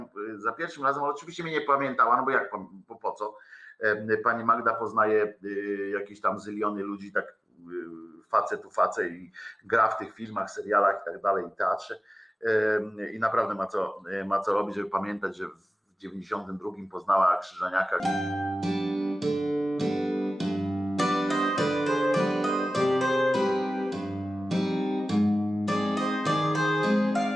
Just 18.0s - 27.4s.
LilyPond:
<<
  \new Staff \with { instrumentName = "Bouzouki" } { \time 4/4 \tempo 4 = 102 g''2. r4 | r4 d''8 ees''8 d''8 c''8 d''8 ees''8 | d''8 c''8 b'4 r2 | r4 d''8 ees''8 d''8 c''4 f''8 | }
  \new Staff \with { instrumentName = "Accordion" } { \time 4/4 r1 | r4 b'8 c''8 b'8 aes'8 b'8 c''8 | g'8 aes'8 g'4 r2 | r4 aes'8 c''8 aes'8 aes'4 d''8 | }
  \new Staff \with { instrumentName = "Steel-string acoustic guitar" } { \time 4/4 g,4 <g b d'>4 d4 <g b d'>4 | g,4 <g b d'>4 d4 <g b d'>4 | c4 <g c' ees'>4 g,4 <g c' ees'>4 | aes,4 <aes c' ees'>4 ees4 <aes c' ees'>4 | }
>>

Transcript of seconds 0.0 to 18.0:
e, za pierwszym razem, ale oczywiście mnie nie pamiętała, no bo jak, po, po co? E, Pani Magda poznaje e, jakieś tam zyliony ludzi, tak e, facet tu facet i gra w tych filmach, serialach i tak dalej, i teatrze E, i naprawdę ma co, e, ma co robić, żeby pamiętać, że w 92 poznała Krzyżaniaka,